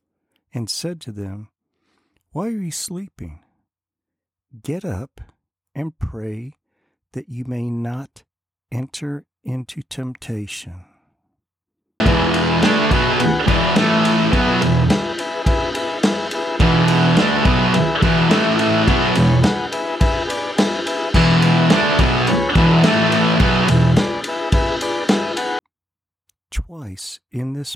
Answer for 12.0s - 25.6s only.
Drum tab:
CC |--------|--------|--------|--------|
RD |xxxxxxxx|xxxxxxxx|xxxxxxxx|xxxxxxxx|
SD |--o---o-|--o---o-|--o---o-|--o---o-|
BD |o--o-o--|o---o---|o--o-o--|o---o---|

CC |x-------|--------|
RD |-xxxxxxx|xxxxxxxx|
SD |--o---o-|--o---o-|
BD |o--o-o--|o---o---|